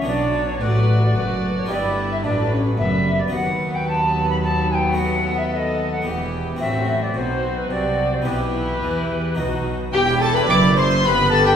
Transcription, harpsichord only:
X:1
M:3/4
L:1/16
Q:1/4=110
K:Glyd
V:1 name="Harpsichord"
[B,DF]12 | [B,DG]12 | [K:Em] [B,F]12 | [A,B,F]8 [B,E]4 |
[CF]12 | [B,EG]8 [B,^DF]4 | z G B G e f e B E B G B |]
V:2 name="Harpsichord" clef=bass
B,,4 A,,4 F,,4 | G,,4 A,,4 F,,4 | [K:Em] ^D,,12- | ^D,,8 E,,4 |
A,,4 B,,4 C,4 | B,,4 E,4 B,,4 | E,,4 F,,4 G,,4 |]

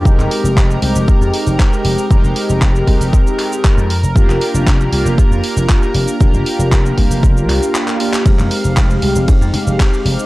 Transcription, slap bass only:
X:1
M:4/4
L:1/16
Q:1/4=117
K:Fdor
V:1 name="Slap bass" clef=bass
F,,, F,,, z F,,,3 C,, F,,, z F,, z F,,, z2 F,,, z | F,,, F,,, z F,,,3 C,, F,,, z4 z F,,2 F,,, | F,,, F,,, z F,,,3 C,, F,,, z F,, z F,,, z2 F,,, z | F,,, F,,, z F,,,3 C,, F,,,3 C,, z4 z |
F,,, F,,, z F,,,3 C,, F,,, z F,, z F,,, z2 F,,, z |]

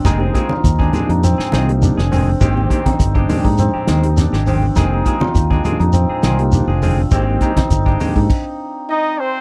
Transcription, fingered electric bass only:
X:1
M:4/4
L:1/16
Q:1/4=102
K:Fdor
V:1 name="Fingered electric bass" clef=bass
F,,,2 z2 E,,2 z F,,2 z C,,3 F,,,3 | A,,,2 z2 G,,,2 z A,,2 z E,,3 A,,,3 | F,,,2 z2 E,,2 z F,,2 z C,,3 F,,,3 | A,,,2 z2 G,,,2 z A,, z8 |]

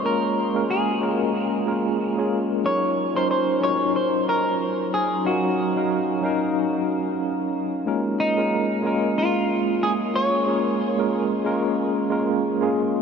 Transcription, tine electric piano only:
X:1
M:4/4
L:1/16
Q:"Swing 16ths" 1/4=92
K:Ebm
V:1 name="Tine electric piano"
[A,B,DFB]3 [A,B,DFB]3 [A,B,DFB]4 [A,B,DFB]3 [A,B,DFA]3 | [G,DEFB]3 [G,DEFB]3 [G,DEFB]8- [G,DEFB]2 | [G,DEBf]3 [G,DEBf]3 [G,DEBf]8- [G,DEBf]2 | [A,B,DFB]3 [A,B,DFB]3 [A,B,DFB]8- [A,B,DFB]2 |
[A,B,DFB]3 [A,B,DFB]3 [A,B,DFB]4 [A,B,DFB]3 [A,B,DFA]3 |]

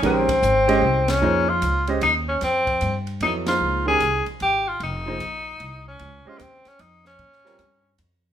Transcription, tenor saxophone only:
X:1
M:3/4
L:1/16
Q:"Swing" 1/4=151
K:Bbdor
V:1 name="Tenor saxophone"
C8- C2 D2- | D2 F4 z2 E2 D2 | C4- C3/2 z2 z/2 E2 F2- | F2 A4 z2 G2 F2 |
E8- E2 D2- | D2 F3/2 B,/2 C2 D2 E2 D2- | D8 z4 |]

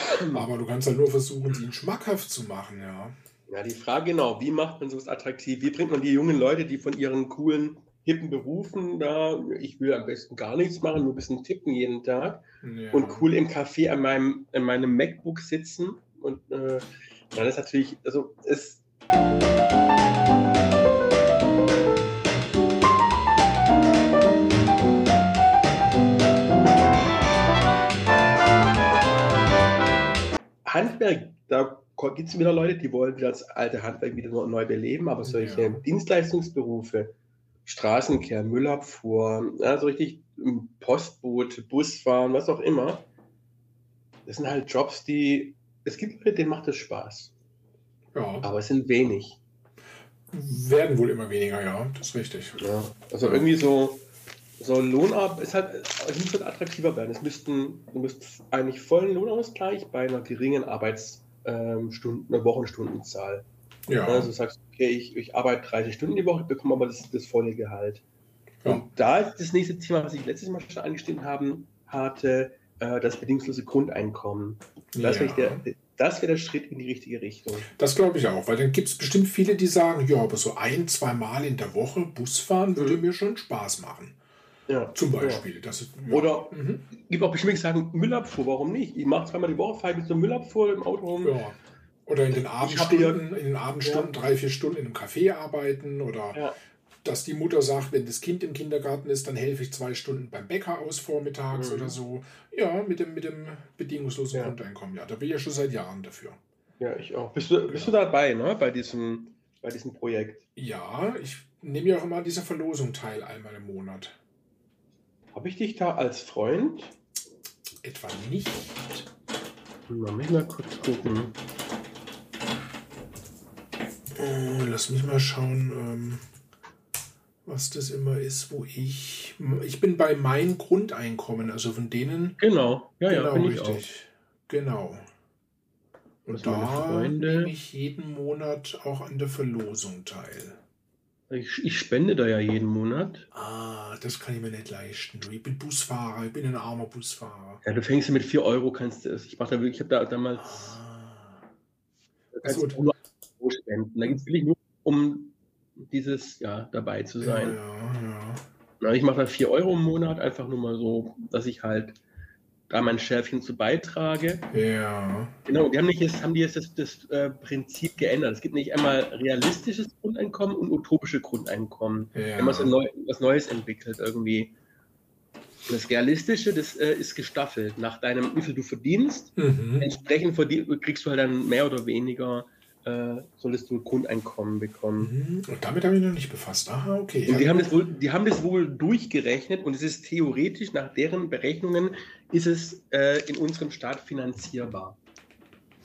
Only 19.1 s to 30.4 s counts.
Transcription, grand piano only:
X:1
M:4/4
L:1/16
Q:"Swing" 1/4=212
K:G
V:1 name="Grand piano"
=f2 A2 d2 f2 ^f2 a2 ^g2 f2 | g2 f2 e2 d2 c2 B2 d2 e2 | ^d2 c2 B2 A6 z4 | z4 c'2 _b2 =b2 a2 g2 f2 |
=f2 e2 _e2 d2 e2 z4 g2- | g4 =f4 ^f2 g4 g2- | g4 e4 =f2 ^f4- f z | z16 |
z16 | z16 |]
V:2 name="Grand piano"
[=F,A,D]6 z2 [^G,CD]8 | [G,B,CD]16 | [A,C^D]6 z8 z2 | [G,DF]6 z8 z2 |
[_B,D_E]8 [G,A,E]8 | [F,A,B,]2 z12 z2 | [C,G,B,]8 [C,E,F,B,]6 z2 | z16 |
z16 | z16 |]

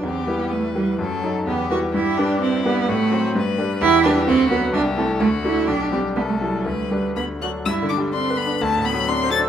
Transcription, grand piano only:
X:1
M:2/4
L:1/8
Q:1/4=126
K:Em
V:1 name="Grand piano"
E,, [G,EB]2 [G,EB] | F,, [F,^DA] E,, [G,EB] | G,, [G,DB]2 [G,DB] | A,, [F,Cc] G,, [G,DB] |
[K:G] E,, [G,EB] D,, [F,FB] | C,, [A,EA] D,, [A,DF] | B,,, [G,DG] C,, [G,EA] | D,, [G,DB] D,, [F,DA] |
(3G,, D, G, (3D B D | (3D,, A,, F, (3D c D |]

